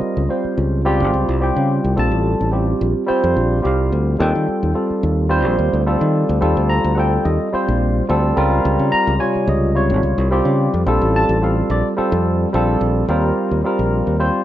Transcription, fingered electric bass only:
0.01 muted fingered electric bass stroke soft
0.17 0.27 C#2 medium
0.44 muted fingered electric bass stroke soft
0.58 1.02 C#2 medium
1.00 1.11 G#1 medium
1.14 1.25 C#2 medium
1.29 1.50 C2 medium
1.56 1.78 C#3 medium
1.84 1.95 C2 medium
1.97 2.09 A#1 medium
2.11 2.33 A1 medium
2.41 2.72 A1 medium
2.81 2.93 A#1 medium
3.10 muted fingered electric bass stroke soft
3.24 3.34 F2 medium
3.36 3.62 A#1 medium
3.65 3.90 C2 medium
3.92 4.17 D2 medium
4.20 4.32 D#2 loud
4.35 4.45 D#3 medium
4.48 muted fingered electric bass stroke soft
4.63 4.73 D#2 medium
4.90 muted fingered electric bass stroke soft
5.03 5.46 D#2 medium
5.46 5.56 A#1 medium
5.59 5.70 D#2 medium
5.73 5.95 D2 medium
6.01 6.23 D#3 medium
6.29 6.40 D2 medium
6.42 6.54 D#2 medium
6.57 6.79 D2 medium
6.84 7.17 D2 medium
7.25 7.37 D#2 medium
7.54 muted fingered electric bass stroke soft
7.68 8.00 A#1 medium
8.09 8.31 D2 medium
8.37 8.59 C#2 medium
8.65 8.76 C#2 loud
8.79 8.90 C#3 medium
8.93 muted fingered electric bass stroke soft
9.07 9.17 C#2 medium
9.35 muted fingered electric bass stroke soft
9.47 9.91 C#2 medium
9.90 10.00 G#1 medium
10.03 10.15 C#2 medium
10.18 10.40 C2 medium
10.45 10.67 C#3 medium
10.74 10.84 F2 medium
10.86 10.98 A#1 medium
11.01 11.23 A1 medium
11.29 11.61 A1 medium
11.70 11.81 A#1 medium
11.98 muted fingered electric bass stroke soft
12.12 12.44 F2 medium
12.54 12.76 A#1 medium
12.81 13.03 A#1 medium
13.09 13.30 D#2 medium
13.51 13.62 D#2 medium
13.79 14.01 A#1 medium
14.07 14.29 D#2 medium

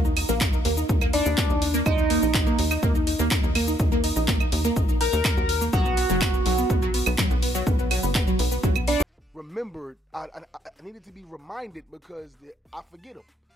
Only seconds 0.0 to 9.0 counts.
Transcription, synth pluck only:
0.05 0.14 D#4 medium
0.05 0.14 D#5 medium
0.17 0.26 D#4 medium
0.17 0.26 D#5 medium
0.29 0.38 A#3 loud
0.29 0.38 A#4 medium
0.41 0.50 D#4 medium
0.41 0.50 D#5 medium
0.53 0.62 D#4 medium
0.53 0.62 D#5 medium
0.65 0.74 A#3 loud
0.65 0.74 A#4 medium
0.77 0.86 D#4 medium
0.77 0.86 D#5 medium
0.89 0.98 D#4 medium
0.89 0.98 D#5 medium
1.01 1.10 A#3 loud
1.01 1.10 A#4 medium
1.13 1.23 D#4 medium
1.13 1.23 D#5 medium
1.26 1.35 D#4 medium
1.26 1.35 D#5 medium
1.38 1.47 A#3 loud
1.38 1.47 A#4 medium
1.50 1.59 D#4 medium
1.50 1.59 D#5 medium
1.62 1.71 D#4 medium
1.62 1.71 D#5 medium
1.74 1.83 A#3 loud
1.74 1.83 A#4 medium
1.86 1.95 D#4 medium
1.86 1.95 D#5 medium
1.98 2.07 D#4 medium
1.98 2.07 D#5 medium
2.10 2.19 A#3 loud
2.10 2.19 A#4 medium
2.22 2.31 D#4 medium
2.22 2.31 D#5 medium
2.34 2.44 D#4 medium
2.34 2.44 D#5 medium
2.47 2.56 A#3 loud
2.47 2.56 A#4 medium
2.58 2.68 D#4 medium
2.58 2.68 D#5 medium
2.71 2.80 D#4 medium
2.71 2.80 D#5 medium
2.83 2.92 A#3 loud
2.83 2.92 A#4 medium
2.95 3.04 D#4 medium
2.95 3.04 D#5 medium
3.07 3.16 D#4 medium
3.07 3.16 D#5 medium
3.19 3.28 A#3 loud
3.19 3.28 A#4 medium
3.31 3.40 D#4 medium
3.31 3.40 D#5 medium
3.43 3.52 D#4 medium
3.43 3.52 D#5 medium
3.55 3.65 A#3 loud
3.55 3.65 A#4 medium
3.68 3.77 D#4 medium
3.68 3.77 D#5 medium
3.80 3.89 D#4 medium
3.80 3.89 D#5 medium
3.92 4.01 A#3 loud
3.92 4.01 A#4 medium
4.04 4.13 D#4 medium
4.04 4.13 D#5 medium
4.16 4.25 D#4 medium
4.16 4.25 D#5 medium
4.28 4.37 A#3 loud
4.28 4.37 A#4 medium
4.40 4.49 D#4 medium
4.40 4.49 D#5 medium
4.52 4.61 D#4 medium
4.52 4.61 D#5 medium
4.65 4.73 A#3 loud
4.65 4.73 A#4 medium
4.76 4.86 D#4 medium
4.76 4.86 D#5 medium
4.89 4.98 D#4 medium
4.89 4.98 D#5 medium
5.01 5.06 D#4 medium
5.01 5.06 D#5 medium
5.13 5.18 D#4 medium
5.13 5.18 D#5 medium
5.25 5.34 D#4 medium
5.25 5.34 D#5 medium
5.37 5.42 F#4 medium
5.37 5.42 F#5 medium
5.49 5.58 A#4 medium
5.49 5.58 A#5 medium
5.61 5.73 A#3 medium
5.61 5.73 A#4 medium
5.73 5.82 F#3 loud
5.73 5.82 F#4 medium
5.85 5.94 B3 medium
5.85 5.94 B4 medium
5.97 6.07 B3 medium
5.97 6.07 B4 medium
6.10 6.19 F#3 loud
6.10 6.19 F#4 medium
6.22 6.31 B3 medium
6.22 6.31 B4 medium
6.34 6.43 B3 medium
6.34 6.43 B4 medium
6.46 6.55 F#3 loud
6.46 6.55 F#4 medium
6.58 6.67 B3 medium
6.58 6.67 B4 medium
6.70 6.79 B3 medium
6.70 6.79 B4 medium
6.82 6.91 F#3 loud
6.82 6.91 F#4 medium
6.94 7.03 B3 medium
6.94 7.03 B4 medium
7.06 7.15 B3 medium
7.06 7.15 B4 medium
7.18 7.28 F#3 loud
7.18 7.28 F#4 medium
7.31 7.40 B3 medium
7.31 7.40 B4 medium
7.43 7.52 B3 medium
7.43 7.52 B4 medium
7.55 7.64 F#3 loud
7.55 7.64 F#4 medium
7.67 7.76 B3 medium
7.67 7.76 B4 medium
7.79 7.88 B3 medium
7.79 7.88 B4 medium
7.91 8.00 F#3 loud
7.91 8.00 F#4 medium
8.03 8.12 B3 medium
8.03 8.12 B4 medium
8.15 8.24 B3 medium
8.15 8.24 B4 medium
8.27 8.36 F#3 loud
8.27 8.36 F#4 medium
8.39 8.48 B3 medium
8.39 8.48 B4 medium
8.52 8.60 B3 medium
8.52 8.60 B4 medium
8.63 8.73 F#3 loud
8.63 8.73 F#4 medium
8.76 8.85 B3 medium
8.76 8.85 B4 medium
8.88 8.97 B3 medium
8.88 8.97 B4 medium

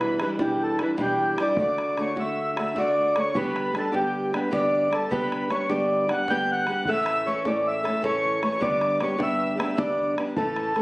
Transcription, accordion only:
0.00 0.19 B4 medium
0.22 0.31 B4 medium
0.41 0.63 G4 medium
0.63 0.82 A4 medium
0.83 0.91 B4 medium
1.02 1.42 G4 medium
1.41 1.58 D5 medium
1.60 2.00 D5 loud
2.02 2.20 C#5 medium
2.20 2.57 E5 medium
2.59 2.78 E5 medium
2.79 3.19 D5 medium
3.19 3.37 C#5 medium
3.37 3.77 B4 loud
3.78 3.94 A4 medium
3.96 4.32 G4 medium
4.34 4.53 B4 medium
4.54 4.94 D5 loud
4.93 5.10 A4 medium
5.11 5.52 B4 loud
5.51 5.68 C#5 medium
5.70 6.11 D5 medium
6.10 6.29 F#5 medium
6.30 6.51 G5 loud
6.52 6.90 F#5 medium
6.89 7.29 E5 loud
7.27 7.46 C#5 medium
7.47 7.68 D5 medium
7.67 8.02 E5 medium
8.05 8.41 C#5 loud
8.44 8.63 C#5 medium
8.62 8.99 D5 loud
9.03 9.20 C#5 medium
9.22 9.58 E5 loud
9.59 9.79 E5 medium
9.79 10.16 D5 medium
10.37 10.82 A4 medium

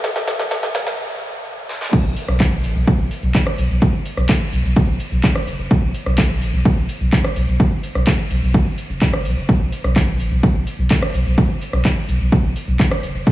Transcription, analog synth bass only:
0.16 0.24 F#1 medium
0.39 0.48 B1 medium
0.75 0.83 B1 loud
0.87 0.95 B1 medium
2.05 2.13 B1 medium
2.28 2.65 B1 medium
2.64 2.72 A1 medium
2.76 2.84 B1 medium
2.99 3.08 B1 medium
3.23 3.31 B1 medium
3.58 3.67 B1 loud
3.70 3.79 B1 medium
3.94 4.02 F#1 medium
4.17 4.26 B1 medium
4.53 4.61 B1 medium
4.65 4.73 B1 medium
4.88 4.97 B1 medium
5.12 5.20 B1 medium
5.47 5.56 F#1 loud
5.59 5.68 F#1 medium
5.83 5.91 B1 medium
6.06 6.43 B1 medium
6.42 6.50 A1 medium
6.54 6.62 B1 medium
6.77 6.86 B1 medium
7.01 7.09 B1 medium
7.36 7.45 B1 medium
7.48 7.57 B1 medium
7.72 7.80 F#1 medium
7.95 8.04 B1 medium
8.31 8.39 B1 medium
8.43 8.68 B1 medium
8.66 8.75 F#1 medium
8.90 9.27 F#1 medium
9.25 9.34 B1 medium
9.37 9.46 F#1 medium
9.61 9.69 B1 medium
9.84 10.21 B1 medium
10.20 10.28 A1 medium
10.32 10.40 B1 medium
10.55 10.64 B1 medium
10.79 10.87 B1 medium
11.14 11.23 B1 medium
11.26 11.35 B1 medium
11.50 11.58 F#1 medium
11.73 11.82 B1 medium
12.09 12.17 B1 medium
12.21 12.29 B1 medium
12.44 12.53 B1 medium
12.68 12.76 B1 medium
13.03 13.12 F#1 loud
13.15 13.24 F#1 medium

